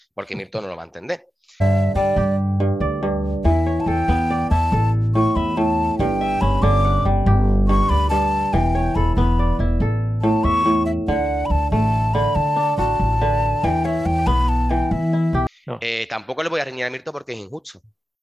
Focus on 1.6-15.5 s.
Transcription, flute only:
1.60 1.92 E5 loud
1.95 2.35 D5 medium
3.45 3.82 E5 medium
3.80 3.89 A5 medium
3.87 4.50 G5 medium
4.50 4.90 A5 loud
5.15 5.37 C#6 medium
5.36 5.59 B5 medium
5.57 5.98 A5 medium
5.99 6.42 G5 medium
6.41 6.64 B5 medium
6.62 7.05 D6 medium
7.68 7.91 C#6 medium
7.89 8.09 B5 loud
8.10 8.54 A5 loud
8.53 8.97 G5 medium
8.95 9.16 B5 medium
9.16 9.56 B5 medium
10.22 10.45 A5 medium
10.44 10.85 C#6 loud
10.86 10.92 E5 medium
11.08 11.47 F#5 medium
11.46 11.53 B5 medium
11.51 11.71 A5 medium
11.72 12.15 A5 medium
12.14 12.37 B5 medium
12.35 12.77 A5 medium
12.78 13.66 A5 medium
13.64 13.87 G5 medium
13.85 14.07 E5 medium
14.06 14.28 G5 medium
14.27 14.50 B5 medium
14.49 14.71 A5 medium
14.70 14.93 G5 medium
14.91 15.47 E5 medium

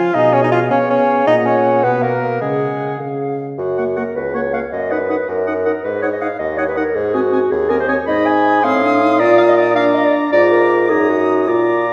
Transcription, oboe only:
0.00 0.16 F5 medium
0.14 0.34 D#5 medium
0.33 0.41 C#5 medium
0.42 0.51 D#5 medium
0.52 0.61 F5 medium
0.72 0.89 C#5 medium
0.91 1.29 C#5 medium
1.27 1.46 D#5 medium
1.47 1.86 C#5 medium
1.84 2.02 B4 medium
2.03 2.41 A#4 medium
2.41 2.99 G#4 medium
3.78 3.84 F#5 soft
3.97 4.03 F#5 soft
4.35 4.42 F#5 soft
4.54 4.60 F#5 soft
4.91 4.98 F#5 soft
5.10 5.17 F#5 soft
5.47 5.54 F#5 soft
5.65 5.72 F#5 soft
6.03 6.09 F#5 soft
6.21 6.28 F#5 soft
6.58 6.65 F#5 soft
6.77 6.83 F#5 soft
7.14 7.21 G#5 medium
7.33 7.39 G#5 medium
7.69 7.76 G#5 medium
7.89 7.95 G#5 medium
8.07 8.64 B5 medium
8.63 9.21 C6 medium
9.20 9.76 A#5 medium
9.77 10.32 A#5 medium
10.32 10.86 A#5 medium
10.91 11.48 A#5 medium
11.48 11.92 A#5 medium

